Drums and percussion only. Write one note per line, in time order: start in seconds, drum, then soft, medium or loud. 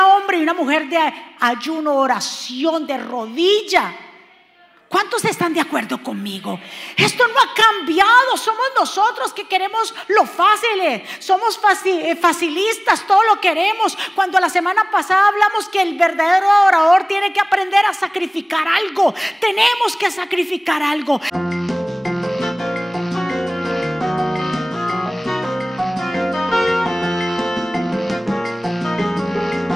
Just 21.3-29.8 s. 21.33 high conga soft
21.33 long guiro medium
21.33 maracas medium
21.51 high conga soft
21.51 claves medium
21.51 maracas medium
21.69 high conga medium
21.69 short guiro medium
21.69 maracas medium
21.86 high conga soft
21.86 short guiro medium
21.86 maracas soft
22.04 high conga soft
22.04 long guiro medium
22.04 claves medium
22.04 maracas medium
22.22 high conga soft
22.22 maracas medium
22.39 high conga medium
22.39 short guiro medium
22.39 maracas medium
22.58 high conga soft
22.58 short guiro medium
22.58 maracas soft
22.76 high conga soft
22.76 long guiro medium
22.76 claves medium
22.76 maracas medium
22.94 high conga soft
22.94 maracas medium
23.11 high conga medium
23.11 short guiro medium
23.11 maracas medium
23.29 high conga soft
23.29 short guiro medium
23.29 claves medium
23.29 maracas soft
23.47 high conga soft
23.47 long guiro medium
23.47 maracas medium
23.65 high conga soft
23.65 maracas medium
23.82 high conga soft
23.82 short guiro medium
23.82 claves medium
23.82 maracas medium
24.00 high conga medium
24.00 short guiro medium
24.00 maracas soft
24.18 high conga soft
24.18 long guiro medium
24.18 maracas medium
24.35 high conga soft
24.35 claves medium
24.35 maracas medium
24.53 high conga medium
24.53 short guiro medium
24.53 maracas medium
24.71 high conga soft
24.71 short guiro medium
24.71 maracas soft
24.88 high conga soft
24.88 long guiro medium
24.88 claves medium
24.88 maracas medium
25.08 high conga soft
25.24 high conga medium
25.24 short guiro medium
25.24 maracas medium
25.42 high conga soft
25.42 short guiro medium
25.42 maracas soft
25.60 high conga soft
25.60 long guiro medium
25.60 claves medium
25.60 maracas medium
25.78 high conga soft
25.78 maracas medium
25.96 high conga medium
25.96 short guiro medium
25.96 maracas medium
26.14 high conga soft
26.14 short guiro medium
26.14 claves medium
26.14 maracas soft
26.32 high conga soft
26.32 long guiro medium
26.32 maracas medium
26.50 high conga soft
26.67 high conga soft
26.67 short guiro medium
26.67 claves medium
26.67 maracas medium
26.85 high conga medium
26.85 short guiro medium
26.85 maracas soft
27.03 high conga soft
27.03 long guiro medium
27.03 maracas medium
27.21 high conga soft
27.21 claves medium
27.21 maracas medium
27.38 high conga medium
27.38 short guiro medium
27.38 maracas medium
27.56 high conga medium
27.56 short guiro medium
27.56 maracas soft
27.74 high conga medium
27.74 long guiro medium
27.74 claves medium
27.74 maracas medium
27.92 low conga medium
27.92 maracas medium
28.10 low conga medium
28.10 short guiro medium
28.10 maracas medium
28.27 low conga medium
28.27 short guiro medium
28.27 maracas soft
28.44 high conga soft
28.44 long guiro medium
28.44 claves medium
28.44 maracas medium
28.63 high conga soft
28.63 maracas medium
28.80 high conga medium
28.80 short guiro medium
28.80 maracas medium
28.98 high conga soft
28.98 low conga medium
28.98 short guiro medium
28.98 claves medium
28.98 maracas soft
29.16 high conga soft
29.16 low conga medium
29.16 long guiro medium
29.16 maracas medium
29.35 high conga soft
29.52 high conga soft
29.52 short guiro medium
29.52 claves medium
29.52 maracas medium
29.70 high conga medium
29.70 short guiro medium
29.70 maracas soft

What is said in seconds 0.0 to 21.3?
hombre y una mujer de ayuno, oración, de rodilla. ¿Cuántos están de acuerdo conmigo? Esto no ha cambiado. Somos nosotros que queremos lo fácil. Somos eh, facilistas, todo lo queremos. Cuando la semana pasada hablamos que el verdadero orador tiene que aprender a sacrificar algo. Tenemos que sacrificar algo.